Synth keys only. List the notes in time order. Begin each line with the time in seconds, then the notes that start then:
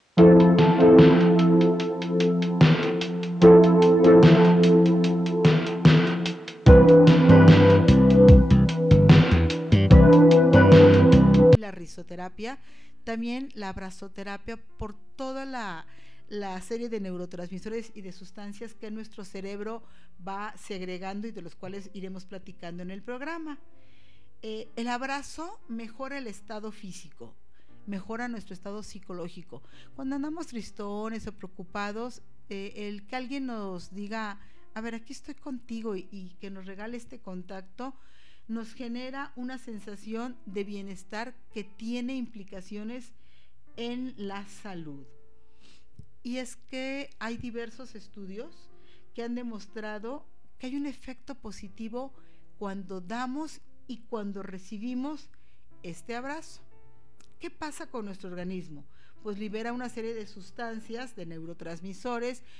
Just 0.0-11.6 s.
0.17 F3 C4 E4 A4
0.78 F3 C4 E4 A4
3.41 F3 C4 E4 A4
4.03 F3 C4 E4 A4
6.66 E3 C4 D4 B4
7.27 E3 C4 D4 B4
9.90 E3 C4 D4 B4
10.51 E3 C4 D4 B4